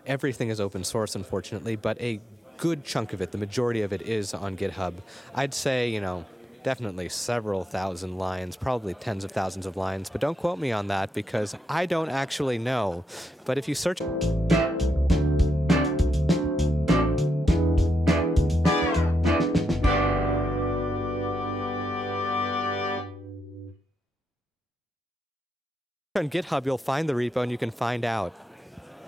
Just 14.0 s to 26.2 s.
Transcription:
14.00 15.07 E3 medium
14.00 15.07 G3 medium
14.00 15.07 A3 medium
14.00 15.07 C4 medium
14.00 14.29 E4 medium
14.00 14.29 G4 medium
14.00 14.29 A4 medium
14.00 14.29 C5 medium
14.07 muted fingered electric bass stroke soft
14.21 14.57 A1 medium
14.21 closed hi-hat medium
14.50 14.87 E4 medium
14.50 14.61 E4 medium
14.50 14.88 G4 medium
14.50 14.61 G4 medium
14.50 14.88 A4 medium
14.50 14.88 C5 medium
14.50 14.62 C5 loud
14.50 14.62 E5 loud
14.50 snare loud
14.50 closed hi-hat medium
14.80 14.92 C2 medium
14.80 closed hi-hat medium
14.95 15.07 C#2 medium
15.10 15.81 D2 medium
15.10 15.95 D3 medium
15.10 17.46 D3 medium
15.10 17.45 F#3 medium
15.10 17.45 A3 medium
15.10 17.45 C4 medium
15.10 15.47 D4 medium
15.10 15.47 F#4 medium
15.10 15.47 A4 medium
15.10 15.47 C5 loud
15.10 kick loud
15.10 snare medium
15.10 closed hi-hat medium
15.39 kick medium
15.39 closed hi-hat medium
15.69 15.80 C4 medium
15.69 16.06 D4 medium
15.69 16.06 F#4 medium
15.69 15.80 F#4 medium
15.69 16.07 A4 medium
15.69 15.80 A4 loud
15.69 16.07 C5 loud
15.69 15.81 D5 loud
15.69 snare loud
15.69 closed hi-hat medium
15.85 closed hi-hat soft
15.99 16.11 C2 medium
15.99 kick medium
15.99 closed hi-hat medium
16.13 16.25 D2 medium
16.13 closed hi-hat medium
16.29 16.66 D4 medium
16.29 16.66 F#4 medium
16.29 16.66 A4 medium
16.29 16.66 C5 loud
16.29 snare loud
16.29 closed hi-hat medium
16.44 muted fingered electric bass stroke soft
16.58 16.82 D2 medium
16.58 closed hi-hat medium
16.88 17.12 A1 loud
16.88 16.98 C4 medium
16.88 17.25 D4 medium
16.88 17.25 F#4 medium
16.88 16.99 F#4 medium
16.88 17.26 A4 medium
16.88 16.99 A4 medium
16.88 17.26 C5 medium
16.88 16.99 D5 medium
16.88 snare loud
16.88 closed hi-hat medium
17.18 17.41 D3 loud
17.18 closed hi-hat medium
17.47 18.18 E2 loud
17.47 19.83 D3 medium
17.47 18.33 E3 medium
17.47 19.84 E3 medium
17.47 19.83 G#3 medium
17.47 19.83 B3 medium
17.47 17.84 D4 medium
17.47 17.85 E4 medium
17.47 17.85 G#4 medium
17.47 17.85 B4 medium
17.47 kick loud
17.47 snare medium
17.47 closed hi-hat medium
17.78 kick medium
17.78 closed hi-hat medium
18.07 18.17 B3 medium
18.07 18.44 D4 medium
18.07 18.44 E4 medium
18.07 18.17 E4 medium
18.07 18.44 G#4 medium
18.07 18.18 G#4 medium
18.07 18.44 B4 loud
18.07 18.18 D5 medium
18.07 snare loud
18.07 closed hi-hat loud
18.36 18.48 D2 medium
18.36 kick medium
18.36 closed hi-hat medium
18.50 18.63 E2 medium
18.50 closed hi-hat medium
18.64 19.07 B3 loud
18.64 19.03 D4 medium
18.64 19.03 E4 medium
18.64 19.08 G#4 medium
18.64 19.03 G#4 medium
18.64 19.04 B4 loud
18.64 19.07 D5 loud
18.64 snare loud
18.64 closed hi-hat medium
18.82 muted fingered electric bass stroke soft
18.94 19.31 E2 medium
18.94 closed hi-hat medium
19.24 19.36 B3 medium
19.24 19.62 D4 medium
19.24 19.62 E4 medium
19.24 19.36 E4 medium
19.24 19.62 G#4 medium
19.24 19.36 G#4 medium
19.24 19.62 B4 medium
19.24 19.37 D5 loud
19.24 snare medium
19.40 snare medium
19.55 19.67 G#2 medium
19.55 snare medium
19.69 19.81 F#1 medium
19.69 snare medium
19.82 23.68 G1 medium
19.82 23.68 G2 medium
19.82 22.98 D3 medium
19.82 22.98 G3 medium
19.82 22.97 B3 medium
19.82 22.98 B3 medium
19.82 23.67 D4 medium
19.82 23.72 D4 medium
19.82 23.67 F#4 medium
19.82 23.73 F#4 medium
19.82 22.97 G4 medium
19.82 23.68 G4 medium
19.82 23.69 B4 medium
19.82 22.97 D5 loud
19.82 kick medium
19.82 splash medium
19.87 23.73 B4 medium
19.87 23.74 D5 medium

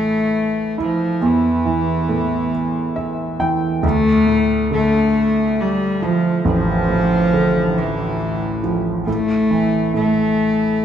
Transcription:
0.00 2.09 A2 medium
0.00 0.74 E3 soft
0.00 0.75 A3 medium
0.78 2.49 E4 soft
0.83 1.27 F3 medium
1.21 3.79 E2 medium
1.26 3.42 E3 medium
1.65 3.36 E3 soft
2.09 3.80 A2 soft
2.96 3.37 E5 medium
3.39 3.82 E3 soft
3.39 3.80 G5 medium
3.83 6.41 D2 medium
3.83 4.68 A3 medium
4.27 5.98 A2 soft
4.71 6.42 D3 soft
4.71 5.62 A3 medium
5.61 6.06 G3 medium
6.02 7.73 F3 soft
6.02 6.46 F3 medium
6.45 9.03 A1 medium
6.45 7.79 F3 medium
6.89 8.60 A2 soft
7.33 9.04 D3 soft
7.78 8.75 E3 medium
8.63 9.06 F3 soft
9.07 9.92 A2 medium
9.07 9.91 A3 medium
9.51 10.85 E3 soft
9.94 10.85 A2 soft
9.94 10.85 A3 medium

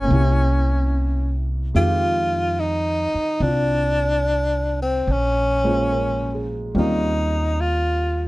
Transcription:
0.00 0.10 A3 soft
0.00 0.04 A#3 soft
0.00 1.72 A#3 soft
0.00 1.47 C#4 medium
0.07 1.71 C2 medium
0.07 1.73 C3 soft
0.07 1.75 C#4 soft
0.12 1.76 E4 soft
0.12 1.74 G4 soft
1.74 3.09 F2 medium
1.74 5.07 D#3 soft
1.74 5.07 G#3 soft
1.74 3.39 C4 soft
1.74 3.42 F4 soft
1.74 2.61 F4 medium
1.74 5.08 G4 medium
2.60 3.44 D#4 medium
3.14 muted upright bass stroke soft
3.40 5.03 C2 medium
3.40 5.07 C4 soft
3.40 5.08 D4 soft
3.40 4.80 D4 medium
3.40 5.08 F4 soft
4.82 5.13 C4 medium
5.07 6.71 A#1 medium
5.12 6.58 C#4 medium
5.64 6.75 G#3 soft
5.64 6.74 A#3 soft
5.64 6.74 C#4 soft
5.64 6.75 F4 medium
5.64 6.76 C5 soft
5.92 6.57 A#4 soft
6.35 6.93 G#4 soft
6.75 8.28 D#2 medium
6.75 8.28 G3 soft
6.75 8.28 A#3 soft
6.75 8.28 C4 soft
6.75 8.28 C#4 soft
6.75 7.62 D#4 medium
6.75 8.28 F4 medium
7.61 8.28 F4 medium

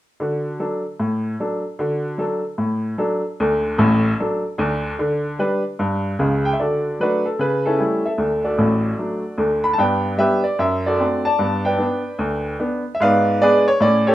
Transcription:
0.20 0.54 D3 medium
0.20 0.43 F#4 soft
0.59 0.82 F#3 soft
0.59 0.82 D4 soft
0.59 0.82 A4 soft
1.00 1.34 A2 medium
1.40 1.62 F#3 soft
1.40 1.62 D4 soft
1.40 1.62 A4 soft
1.79 2.13 D3 medium
1.79 2.02 F#4 soft
2.18 2.40 F#3 soft
2.18 2.41 D4 soft
2.18 2.41 A4 soft
2.58 2.93 A2 medium
2.98 3.20 F#3 medium
2.98 3.21 D4 soft
2.98 3.21 A4 soft
3.40 3.72 D2 medium
3.40 3.72 D3 medium
3.78 4.11 A1 medium
3.78 4.11 A2 medium
4.20 4.42 F#3 soft
4.20 4.42 D4 soft
4.20 4.42 A4 soft
4.58 4.91 D2 medium
4.58 4.91 D3 medium
4.99 5.33 D3 medium
5.39 5.61 G3 soft
5.39 5.62 D4 medium
5.39 5.62 B4 medium
5.79 6.13 G2 medium
6.19 6.51 C#2 medium
6.19 6.51 C#3 medium
6.45 6.52 G5 medium
6.53 6.60 E5 medium
6.60 6.94 D3 soft
6.60 6.98 F#4 soft
6.60 6.98 A4 soft
6.60 7.00 D5 soft
7.00 7.22 F#3 soft
7.00 7.22 A3 soft
7.00 7.25 D4 medium
7.00 7.25 F#4 medium
7.00 7.26 B4 medium
7.26 7.40 A4 soft
7.39 7.73 C#3 medium
7.39 7.66 B4 medium
7.66 8.03 C#4 soft
7.66 7.79 E4 soft
7.66 8.05 A4 medium
7.79 8.01 G3 soft
7.79 8.01 A3 soft
7.79 8.02 E4 soft
8.06 8.43 A4 soft
8.06 8.45 E5 medium
8.18 8.51 D2 soft
8.18 8.51 D3 soft
8.44 9.35 F#4 soft
8.44 9.35 A4 soft
8.44 9.39 D5 medium
8.58 8.91 A1 medium
8.58 8.91 A2 medium
8.99 9.21 F#3 soft
8.99 9.22 A3 soft
8.99 9.21 D4 soft
9.38 9.70 D2 medium
9.38 9.71 D3 medium
9.64 9.72 B5 medium
9.73 9.80 A5 medium
9.78 10.13 G2 medium
9.78 10.02 B3 soft
9.78 10.17 B4 soft
9.78 10.17 D5 soft
9.78 10.19 G5 medium
10.17 10.40 G3 soft
10.17 10.40 B3 soft
10.17 10.41 D4 soft
10.17 10.43 G4 medium
10.17 10.44 B4 medium
10.17 10.45 E5 medium
10.44 10.59 D5 medium
10.59 10.93 F#2 medium
10.59 10.85 E5 medium
10.86 11.24 F#4 medium
10.86 11.24 A4 soft
10.86 11.25 D5 medium
10.99 11.21 A3 soft
10.99 11.22 C4 soft
10.99 11.22 D4 soft
11.25 11.63 D5 medium
11.25 11.65 A5 medium
11.39 11.73 G2 medium
11.39 11.62 B3 soft
11.65 12.56 B4 soft
11.65 12.56 D5 soft
11.65 12.60 G5 medium
11.78 12.01 B3 soft
11.78 12.01 D4 soft
12.19 12.53 D2 medium
12.60 12.82 B3 medium
12.60 12.82 D4 soft
12.95 13.00 E5 medium
13.00 13.34 G#2 medium
13.00 13.24 B3 soft
13.00 13.39 B4 medium
13.00 13.39 D5 medium
13.00 13.41 F5 medium
13.41 13.63 G#3 soft
13.41 13.63 B3 soft
13.41 13.64 D4 medium
13.41 13.66 G#4 medium
13.41 13.66 B4 medium
13.41 13.67 D5 medium
13.68 13.81 C#5 medium
13.80 14.14 A2 medium
13.80 14.04 C#4 soft
13.80 14.07 D5 medium
14.07 14.14 G4 medium
14.07 14.14 A4 medium
14.07 14.14 C#5 medium

